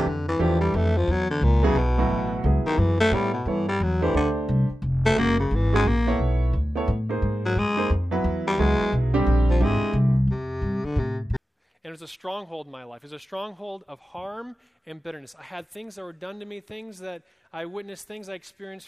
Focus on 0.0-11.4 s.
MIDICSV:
0, 0, Header, 1, 5, 480
1, 0, Start_track
1, 0, Tempo, 340909
1, 79, Time_signature, 3, 2, 24, 8
1, 16003, End_track
2, 0, Start_track
2, 0, Title_t, "Grand piano"
2, 0, Program_c, 0, 0
2, 551, Note_on_c, 0, 52, 71
2, 560, Note_on_c, 0, 57, 57
2, 564, Note_on_c, 0, 62, 66
2, 566, Note_on_c, 0, 67, 80
2, 1274, Note_off_c, 0, 52, 0
2, 1279, Note_off_c, 0, 57, 0
2, 1281, Note_off_c, 0, 62, 0
2, 1282, Note_off_c, 0, 67, 0
2, 2292, Note_on_c, 0, 54, 85
2, 2296, Note_on_c, 0, 59, 80
2, 2306, Note_on_c, 0, 64, 76
2, 2313, Note_on_c, 0, 68, 99
2, 2459, Note_off_c, 0, 54, 0
2, 2461, Note_off_c, 0, 59, 0
2, 2466, Note_off_c, 0, 64, 0
2, 2470, Note_off_c, 0, 68, 0
2, 2786, Note_on_c, 0, 45, 71
2, 2792, Note_on_c, 0, 59, 69
2, 2796, Note_on_c, 0, 54, 64
2, 2800, Note_on_c, 0, 64, 67
2, 2805, Note_on_c, 0, 66, 83
2, 3408, Note_off_c, 0, 45, 0
2, 3411, Note_off_c, 0, 59, 0
2, 3413, Note_off_c, 0, 54, 0
2, 3415, Note_off_c, 0, 64, 0
2, 3417, Note_off_c, 0, 66, 0
2, 3439, Note_on_c, 0, 54, 47
2, 3447, Note_on_c, 0, 59, 51
2, 3457, Note_on_c, 0, 64, 48
2, 3457, Note_on_c, 0, 68, 59
2, 4159, Note_off_c, 0, 54, 0
2, 4163, Note_off_c, 0, 59, 0
2, 4168, Note_off_c, 0, 64, 0
2, 4168, Note_off_c, 0, 68, 0
2, 4398, Note_on_c, 0, 59, 65
2, 4407, Note_on_c, 0, 64, 63
2, 4411, Note_on_c, 0, 69, 61
2, 4411, Note_on_c, 0, 73, 75
2, 4669, Note_off_c, 0, 59, 0
2, 4673, Note_off_c, 0, 64, 0
2, 4675, Note_off_c, 0, 69, 0
2, 4675, Note_off_c, 0, 73, 0
2, 4888, Note_on_c, 0, 59, 51
2, 4893, Note_on_c, 0, 64, 48
2, 4894, Note_on_c, 0, 69, 46
2, 4900, Note_on_c, 0, 73, 58
2, 5154, Note_off_c, 0, 59, 0
2, 5156, Note_off_c, 0, 64, 0
2, 5157, Note_off_c, 0, 69, 0
2, 5160, Note_off_c, 0, 73, 0
2, 5655, Note_on_c, 0, 57, 82
2, 5660, Note_on_c, 0, 62, 75
2, 5666, Note_on_c, 0, 72, 84
2, 5667, Note_on_c, 0, 67, 74
2, 5816, Note_off_c, 0, 62, 0
2, 5820, Note_off_c, 0, 57, 0
2, 5827, Note_off_c, 0, 67, 0
2, 5827, Note_off_c, 0, 72, 0
2, 5837, Note_on_c, 0, 62, 67
2, 5841, Note_on_c, 0, 57, 63
2, 5848, Note_on_c, 0, 67, 58
2, 5854, Note_on_c, 0, 72, 74
2, 6559, Note_off_c, 0, 62, 0
2, 6561, Note_off_c, 0, 57, 0
2, 6564, Note_off_c, 0, 67, 0
2, 6567, Note_off_c, 0, 72, 0
2, 7260, Note_on_c, 0, 56, 68
2, 7269, Note_on_c, 0, 61, 65
2, 7274, Note_on_c, 0, 66, 58
2, 7283, Note_on_c, 0, 70, 76
2, 7540, Note_off_c, 0, 56, 0
2, 7544, Note_off_c, 0, 61, 0
2, 7547, Note_off_c, 0, 66, 0
2, 7552, Note_off_c, 0, 70, 0
2, 8066, Note_on_c, 0, 56, 70
2, 8075, Note_on_c, 0, 61, 68
2, 8081, Note_on_c, 0, 66, 69
2, 8083, Note_on_c, 0, 68, 86
2, 8227, Note_off_c, 0, 56, 0
2, 8232, Note_off_c, 0, 61, 0
2, 8235, Note_off_c, 0, 66, 0
2, 8236, Note_off_c, 0, 68, 0
2, 8549, Note_on_c, 0, 59, 73
2, 8551, Note_on_c, 0, 64, 64
2, 8559, Note_on_c, 0, 69, 64
2, 8561, Note_on_c, 0, 73, 80
2, 9170, Note_off_c, 0, 59, 0
2, 9172, Note_off_c, 0, 64, 0
2, 9175, Note_off_c, 0, 69, 0
2, 9177, Note_off_c, 0, 73, 0
2, 9511, Note_on_c, 0, 59, 72
2, 9516, Note_on_c, 0, 64, 63
2, 9524, Note_on_c, 0, 69, 63
2, 9534, Note_on_c, 0, 73, 83
2, 9669, Note_off_c, 0, 59, 0
2, 9672, Note_off_c, 0, 64, 0
2, 9676, Note_off_c, 0, 69, 0
2, 9681, Note_off_c, 0, 73, 0
2, 9987, Note_on_c, 0, 58, 67
2, 9993, Note_on_c, 0, 63, 57
2, 10004, Note_on_c, 0, 72, 70
2, 10005, Note_on_c, 0, 68, 54
2, 10609, Note_off_c, 0, 58, 0
2, 10612, Note_off_c, 0, 63, 0
2, 10617, Note_off_c, 0, 72, 0
2, 10618, Note_off_c, 0, 68, 0
2, 10939, Note_on_c, 0, 63, 58
2, 10945, Note_on_c, 0, 58, 72
2, 10948, Note_on_c, 0, 68, 61
2, 10957, Note_on_c, 0, 72, 76
2, 11103, Note_off_c, 0, 63, 0
2, 11106, Note_off_c, 0, 58, 0
2, 11107, Note_off_c, 0, 68, 0
2, 11112, Note_off_c, 0, 72, 0
2, 11422, Note_on_c, 0, 54, 70
2, 11425, Note_on_c, 0, 59, 61
2, 11434, Note_on_c, 0, 64, 69
2, 11435, Note_on_c, 0, 71, 86
2, 12046, Note_off_c, 0, 54, 0
2, 12047, Note_off_c, 0, 59, 0
2, 12052, Note_off_c, 0, 64, 0
2, 12052, Note_off_c, 0, 71, 0
2, 12092, Note_on_c, 0, 54, 70
2, 12100, Note_on_c, 0, 59, 60
2, 12102, Note_on_c, 0, 64, 64
2, 12107, Note_on_c, 0, 68, 71
2, 12805, Note_off_c, 0, 54, 0
2, 12809, Note_off_c, 0, 59, 0
2, 12810, Note_off_c, 0, 64, 0
2, 12812, Note_off_c, 0, 68, 0
2, 12862, Note_on_c, 0, 50, 91
2, 12869, Note_on_c, 0, 60, 83
2, 12871, Note_on_c, 0, 55, 85
2, 12871, Note_on_c, 0, 67, 92
2, 13486, Note_off_c, 0, 50, 0
2, 13489, Note_off_c, 0, 60, 0
2, 13490, Note_off_c, 0, 55, 0
2, 13490, Note_off_c, 0, 67, 0
2, 13520, Note_on_c, 0, 50, 59
2, 13524, Note_on_c, 0, 67, 56
2, 13528, Note_on_c, 0, 60, 59
2, 13534, Note_on_c, 0, 64, 64
2, 14239, Note_off_c, 0, 50, 0
2, 14241, Note_off_c, 0, 67, 0
2, 14243, Note_off_c, 0, 60, 0
2, 14246, Note_off_c, 0, 64, 0
2, 16003, End_track
3, 0, Start_track
3, 0, Title_t, "Baritone saxophone"
3, 0, Program_c, 1, 67
3, 114, Note_on_c, 1, 50, 79
3, 388, Note_off_c, 1, 50, 0
3, 397, Note_on_c, 1, 52, 99
3, 584, Note_on_c, 1, 53, 93
3, 605, Note_off_c, 1, 52, 0
3, 847, Note_off_c, 1, 53, 0
3, 856, Note_on_c, 1, 55, 85
3, 1068, Note_on_c, 1, 57, 97
3, 1089, Note_off_c, 1, 55, 0
3, 1370, Note_on_c, 1, 53, 94
3, 1391, Note_off_c, 1, 57, 0
3, 1563, Note_on_c, 1, 54, 104
3, 1585, Note_off_c, 1, 53, 0
3, 1828, Note_off_c, 1, 54, 0
3, 1837, Note_on_c, 1, 50, 85
3, 2025, Note_on_c, 1, 46, 75
3, 2046, Note_off_c, 1, 50, 0
3, 2319, Note_on_c, 1, 49, 92
3, 2340, Note_off_c, 1, 46, 0
3, 2507, Note_on_c, 1, 47, 86
3, 2528, Note_off_c, 1, 49, 0
3, 3454, Note_off_c, 1, 47, 0
3, 3745, Note_on_c, 1, 51, 89
3, 3931, Note_on_c, 1, 52, 80
3, 3952, Note_off_c, 1, 51, 0
3, 4219, Note_off_c, 1, 52, 0
3, 4228, Note_on_c, 1, 57, 114
3, 4425, Note_on_c, 1, 55, 97
3, 4446, Note_off_c, 1, 57, 0
3, 4685, Note_off_c, 1, 55, 0
3, 4694, Note_on_c, 1, 47, 70
3, 4906, Note_on_c, 1, 52, 89
3, 4927, Note_off_c, 1, 47, 0
3, 5177, Note_off_c, 1, 52, 0
3, 5186, Note_on_c, 1, 55, 91
3, 5392, Note_on_c, 1, 54, 91
3, 5413, Note_off_c, 1, 55, 0
3, 5678, Note_on_c, 1, 52, 106
3, 5700, Note_off_c, 1, 54, 0
3, 5851, Note_off_c, 1, 52, 0
3, 5868, Note_on_c, 1, 50, 81
3, 6040, Note_off_c, 1, 50, 0
3, 7121, Note_on_c, 1, 57, 100
3, 7300, Note_on_c, 1, 58, 91
3, 7322, Note_off_c, 1, 57, 0
3, 7590, Note_off_c, 1, 58, 0
3, 7601, Note_on_c, 1, 49, 71
3, 7818, Note_on_c, 1, 52, 84
3, 7839, Note_off_c, 1, 49, 0
3, 8089, Note_off_c, 1, 52, 0
3, 8099, Note_on_c, 1, 56, 96
3, 8272, Note_on_c, 1, 58, 83
3, 8293, Note_off_c, 1, 56, 0
3, 8737, Note_off_c, 1, 58, 0
3, 10495, Note_on_c, 1, 54, 90
3, 10680, Note_on_c, 1, 56, 103
3, 10701, Note_off_c, 1, 54, 0
3, 11141, Note_off_c, 1, 56, 0
3, 11931, Note_on_c, 1, 55, 93
3, 12107, Note_on_c, 1, 56, 106
3, 12128, Note_off_c, 1, 55, 0
3, 12574, Note_off_c, 1, 56, 0
3, 13380, Note_on_c, 1, 53, 80
3, 13559, Note_on_c, 1, 56, 95
3, 13580, Note_off_c, 1, 53, 0
3, 14020, Note_off_c, 1, 56, 0
3, 14517, Note_on_c, 1, 48, 66
3, 15272, Note_on_c, 1, 50, 78
3, 15293, Note_off_c, 1, 48, 0
3, 15478, Note_on_c, 1, 48, 67
3, 15499, Note_off_c, 1, 50, 0
3, 15759, Note_off_c, 1, 48, 0
3, 15961, Note_on_c, 1, 48, 74
3, 16003, Note_off_c, 1, 48, 0
3, 16003, End_track
4, 0, Start_track
4, 0, Title_t, "Upright bass"
4, 0, Program_c, 2, 32
4, 72, Note_on_c, 2, 41, 76
4, 541, Note_off_c, 2, 41, 0
4, 557, Note_on_c, 2, 40, 84
4, 1024, Note_off_c, 2, 40, 0
4, 1039, Note_on_c, 2, 41, 94
4, 1505, Note_off_c, 2, 41, 0
4, 1514, Note_on_c, 2, 40, 85
4, 1983, Note_off_c, 2, 40, 0
4, 1990, Note_on_c, 2, 37, 94
4, 2455, Note_off_c, 2, 37, 0
4, 2464, Note_on_c, 2, 35, 91
4, 2938, Note_off_c, 2, 35, 0
4, 2949, Note_on_c, 2, 33, 85
4, 3421, Note_off_c, 2, 33, 0
4, 3433, Note_on_c, 2, 37, 87
4, 3714, Note_off_c, 2, 37, 0
4, 3907, Note_on_c, 2, 42, 88
4, 4376, Note_off_c, 2, 42, 0
4, 4384, Note_on_c, 2, 45, 79
4, 4859, Note_off_c, 2, 45, 0
4, 4864, Note_on_c, 2, 43, 78
4, 5339, Note_off_c, 2, 43, 0
4, 5351, Note_on_c, 2, 40, 85
4, 5819, Note_off_c, 2, 40, 0
4, 5827, Note_on_c, 2, 38, 78
4, 6300, Note_off_c, 2, 38, 0
4, 6317, Note_on_c, 2, 36, 89
4, 6597, Note_off_c, 2, 36, 0
4, 6786, Note_on_c, 2, 29, 85
4, 7260, Note_off_c, 2, 29, 0
4, 7275, Note_on_c, 2, 30, 83
4, 7744, Note_off_c, 2, 30, 0
4, 7758, Note_on_c, 2, 32, 87
4, 8226, Note_off_c, 2, 32, 0
4, 8238, Note_on_c, 2, 34, 85
4, 8706, Note_off_c, 2, 34, 0
4, 8719, Note_on_c, 2, 35, 73
4, 9186, Note_off_c, 2, 35, 0
4, 9198, Note_on_c, 2, 38, 85
4, 9666, Note_off_c, 2, 38, 0
4, 9683, Note_on_c, 2, 45, 88
4, 10148, Note_off_c, 2, 45, 0
4, 10167, Note_on_c, 2, 44, 83
4, 10630, Note_off_c, 2, 44, 0
4, 10638, Note_on_c, 2, 42, 82
4, 11105, Note_off_c, 2, 42, 0
4, 11123, Note_on_c, 2, 41, 89
4, 11588, Note_off_c, 2, 41, 0
4, 11604, Note_on_c, 2, 40, 91
4, 12068, Note_off_c, 2, 40, 0
4, 12087, Note_on_c, 2, 37, 80
4, 12362, Note_off_c, 2, 37, 0
4, 12568, Note_on_c, 2, 35, 91
4, 13030, Note_off_c, 2, 35, 0
4, 13045, Note_on_c, 2, 34, 96
4, 13508, Note_off_c, 2, 34, 0
4, 13522, Note_on_c, 2, 32, 94
4, 13799, Note_off_c, 2, 32, 0
4, 13985, Note_on_c, 2, 36, 97
4, 14455, Note_off_c, 2, 36, 0
4, 14464, Note_on_c, 2, 41, 68
4, 14938, Note_off_c, 2, 41, 0
4, 14947, Note_on_c, 2, 43, 75
4, 15232, Note_off_c, 2, 43, 0
4, 15429, Note_on_c, 2, 45, 84
4, 15902, Note_off_c, 2, 45, 0
4, 15908, Note_on_c, 2, 46, 72
4, 16003, Note_off_c, 2, 46, 0
4, 16003, End_track
5, 0, Start_track
5, 0, Title_t, "Muted upright bass strokes"
5, 3723, Note_on_c, 9, 29, 35
5, 3864, Note_off_c, 9, 29, 0
5, 6611, Note_on_c, 9, 29, 37
5, 6752, Note_off_c, 9, 29, 0
5, 13814, Note_on_c, 9, 29, 44
5, 13954, Note_off_c, 9, 29, 0
5, 15252, Note_on_c, 9, 29, 37
5, 15393, Note_off_c, 9, 29, 0
5, 16003, End_track
0, 0, End_of_file